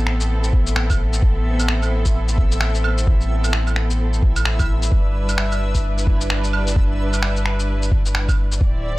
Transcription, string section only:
Already playing: B3 C4 A4
4.92 G3 D4 B4
8.60 D3 C4 D5

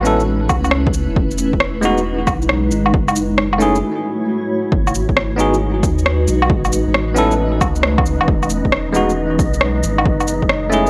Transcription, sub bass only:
Already playing: A1
0.50 C#2
1.09 E1
1.16 E1
1.53 E1
2.27 B1
2.72 G#1
2.94 F#1
3.31 F#1
4.72 G#1
5.09 G#1
5.83 D#2
6.28 B1
6.50 A1
6.87 A1
7.61 C#2
8.21 E1
8.28 E1
8.65 E1
9.39 B1
9.84 G#1
10.06 F#1
10.43 F#1

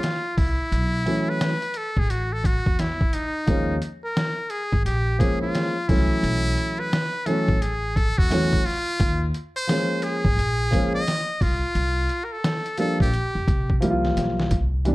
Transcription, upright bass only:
0.38 C2
0.72 B1
1.97 A1
2.66 E2
3.48 D#2
4.73 G#1
4.85 A#1
5.89 C2
6.23 B1
7.48 A1
8.18 E2
9.00 D#2
10.25 G#1
10.37 A#1
11.41 C2
11.75 C2
13.00 A#1
13.35 F2
13.48 C3
13.82 C2
14.17 B1
14.51 C2

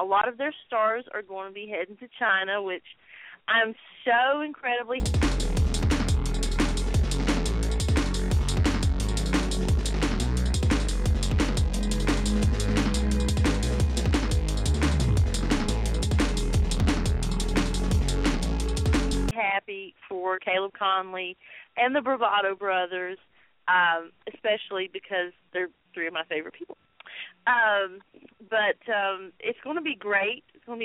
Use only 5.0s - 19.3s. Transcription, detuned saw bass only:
5.23 F#1
5.40 E1
6.77 F#1
6.94 F#1
7.46 A1
7.97 F#1
8.14 F#1
8.66 F#1
9.00 G#1
9.48 G1
9.68 G#1
10.20 B1
10.71 G#1
10.88 F#1
12.26 G#1
12.43 G#1
12.94 B1
13.46 G#1
13.63 B1
14.14 G#1
14.66 D2
15.00 B1
15.17 F#1
15.68 A1
16.20 F#1
16.37 E1
17.74 F#1
17.91 F#1
18.43 A1
18.94 F#1
19.11 F#1

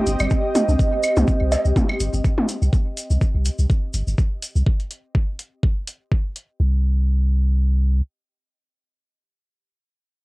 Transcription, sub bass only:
0.07 G1
0.20 G1
0.68 C2
1.17 C2
1.41 C2
1.65 C2
2.00 G1
2.14 G1
2.62 C2
3.10 C2
3.35 C2
3.59 C2
3.94 G1
4.07 G1
4.55 C2
6.60 C2

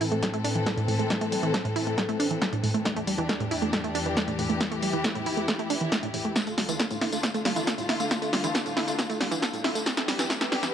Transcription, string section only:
Already playing: A2 E3 C4 A4
2.85 E2 E3 D4 G4
4.61 E4
6.36 D2 D3 A3 F4
9.86 G2 B3 G4

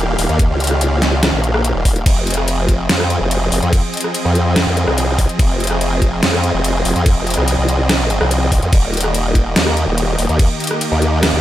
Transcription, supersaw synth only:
Already playing: D#3 A#3 G4 F5
2.06 F3 C4 G#4 D#5
8.73 D#3 A#3 G4

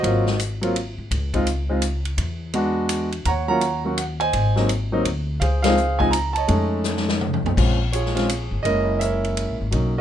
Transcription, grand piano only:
Already playing: F#4 C5 D#5
0.02 F#3 A#3 C4 F4
0.61 F#3 A#3 C4 F4
1.34 G#3 C4 D#4 F4
1.69 G#3 C4 D#4 F4
2.54 G#3 B3 D4 F#4
3.26 C#5 F#5 A#5
3.48 F#3 A#3 C#4 F4 C#5 F#5 A#5
3.85 F#3 A#3 C#4 F#4
3.98 F#5
4.20 C5 D#5 G#5
4.56 F#3 A#3 C4 D#4
4.92 F#3 A#3 C4 D#4
5.40 G#4 C5 F5
5.62 F3 G#3 C4 D#4 G#4 C5 F5
5.99 F3 G#3 C4 D#4 G#5
6.11 A#5
6.33 A5
6.37 C#5 D#5
6.48 G#3 A3 C#4 D#4
7.56 G#3 C4 C#4 F4
7.92 F4 G#4 C#5
8.15 G#3 C4 C#4 F4
8.63 G#3 A#3 C#4 E4 A#4 D#5
8.99 A#4 C#5 E5
9.71 F#3 A#3 C#4 D#4
9.98 F#4

